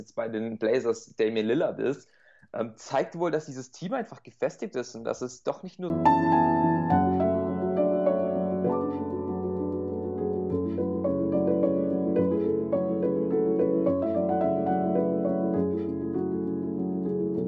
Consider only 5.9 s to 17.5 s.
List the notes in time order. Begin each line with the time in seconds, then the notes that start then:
Already playing: F#1 F#2 E3 B3 E4 E5
5.93 E4
6.05 C#4 A5
6.21 E4
6.32 B3 G#5
6.48 E4
6.63 E3
6.76 E4
6.90 F#1 F#2 F#5
7.05 F#4
7.20 A3 E5
7.34 F#4
7.48 F#3
7.61 F#4
7.77 D4 D5
7.92 F#4
8.06 A3 C#5
8.22 F#4
8.35 F#3
8.51 F#4
8.64 F#1 F#2 B4 F#5
8.69 A5 D6
8.83 D4
8.98 A3
9.12 F#4
9.28 F#3
9.43 F#4
9.59 D4
9.72 F#4
9.90 A3
10.04 F#4
10.18 F#3 G#4
10.35 F#4
10.50 F#2 A4
10.64 A3 E4
10.78 F#3 B4
10.93 A3 E4
11.04 C#3 C#5
11.19 A3 E4
11.32 F#3 D5
11.47 A3 E4 B4
11.63 C#3 C#5
11.76 A3 E4
11.91 F#3
12.04 A3 E4
12.16 F#2 B4
12.30 A3 E4 G#4
12.44 C#3 A4
12.59 A3 E4
12.73 F#3 C#5
12.88 A3 E4
13.02 C#3 B4
13.15 A3 E4
13.30 F#3 A4
13.45 A3 E4
13.59 C#3 B4
13.73 A3 E4
13.86 F#2 C#5
14.02 A3 E4 E5
14.14 F#3 D5
14.29 A3 E4 F#5
14.41 C#3 E5
14.56 A3 E4
14.66 F#3 F#5
14.84 A3 E4
14.95 C#3 B4
15.10 A3 E4
15.25 F#3 C#5
15.41 A3 E4
15.54 F#2 G#4
15.72 A3 E4
15.87 C#3
16.01 A3 E4
16.14 F#3 F#4
16.32 A3 E4
16.45 C#3
16.62 A3 E4
16.77 F#3
16.93 A3 E4
17.05 C#3 G#4
17.20 A3 E4
17.35 B1 A4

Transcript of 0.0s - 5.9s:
jetzt bei den Blazers Damian Lillard ist, ähm, zeigt wohl, dass dieses Team einfach gefestigt ist und dass es doch nicht nur